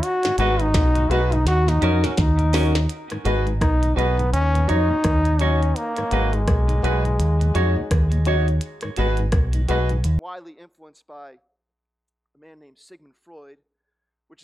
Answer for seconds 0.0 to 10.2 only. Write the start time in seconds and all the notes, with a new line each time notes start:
0.03 F#4, closed hi-hat
0.23 G#2 D#3, snare, closed hi-hat
0.38 G#1 G#3 B3 F#4 G#4 B4 D#5, closed hi-hat
0.60 G#2 D#3 D#4, closed hi-hat
0.74 B1, kick, snare, closed hi-hat
0.95 G#2 D#3, closed hi-hat
1.10 B1 G#3 B3 F#4 G#4 B4 D#5, closed hi-hat
1.31 G#2 D#3 D#4, muted clean electric guitar stroke, closed hi-hat
1.45 D#2 F#4, snare, closed hi-hat
1.67 D#2 A#2 D#4, snare, closed hi-hat
1.82 F2 F#3 C#4 D#4 F#4 A#4 C#5, closed hi-hat
2.03 D#2 A#2 C#4 F#4 A#4, snare, closed hi-hat
2.17 D#2 D#4, kick, snare, closed hi-hat
2.39 D#2 A#2, closed hi-hat
2.53 F#3 C#4 D#4 F#4 A#4 C#5, snare, open hi-hat
2.75 snare, closed hi-hat
2.89 closed hi-hat
3.10 G#2 D#3, cross-stick, closed hi-hat
3.25 G#1 G#3 B3 F#4 G#4 B4 D#5, closed hi-hat
3.46 G#2 D#3, closed hi-hat
3.61 B1 D#4, kick, cross-stick, closed hi-hat
3.82 G#2 D#3, closed hi-hat
3.96 B1 G#3 B3 F#4 G#4 B4 D#5, closed hi-hat
4.18 G#2 D#3, closed hi-hat
4.33 D#2 C#4, closed hi-hat
4.55 D#2 A#2, closed hi-hat
4.67 F2 F#3 C#4 D#4 F#4 C#5 D#5, closed hi-hat
4.89 D#2 A#2 F#4 C#5
5.04 D#2, kick, cross-stick, closed hi-hat
5.25 D#2 A#2, closed hi-hat
5.39 F#3 C#4 D#4 F#4 C#5 D#5, closed hi-hat
5.63 muted clean electric guitar stroke, closed hi-hat
5.76 A#3, closed hi-hat
5.97 G#2 D#3, cross-stick, closed hi-hat
6.11 G#1 G#3 B3 F#4 G#4 B4 D#5, closed hi-hat
6.33 G#2 D#3 G#3, closed hi-hat
6.48 B1, kick, cross-stick, closed hi-hat
6.68 G#2 D#3, closed hi-hat
6.82 B1 G#3 B3 F#4 G#4 B4 D#5, closed hi-hat
7.05 G#2 D#3, closed hi-hat
7.19 D#2, closed hi-hat
7.41 D#2 A#2, closed hi-hat
7.54 F2 F#3 C#4 D#4 F#4 C#5 D#5, closed hi-hat
7.76 D#2 A#2 F#4 C#5
7.91 D#2, kick, cross-stick, closed hi-hat
8.12 D#2 A#2, closed hi-hat
8.25 F#3 C#4 D#4 F#4 C#5 D#5, closed hi-hat
8.48 closed hi-hat
8.61 closed hi-hat
8.81 G#2 D#3, cross-stick, closed hi-hat
8.96 G#1 G#3 B3 F#4 G#4 B4 D#5, closed hi-hat
9.17 G#2 D#3, closed hi-hat
9.32 B1, kick, cross-stick, closed hi-hat
9.53 G#2 D#3, closed hi-hat
9.68 B1 G#3 B3 F#4 G#4 B4 D#5, closed hi-hat
9.89 G#2 D#3, closed hi-hat
10.04 D#2, closed hi-hat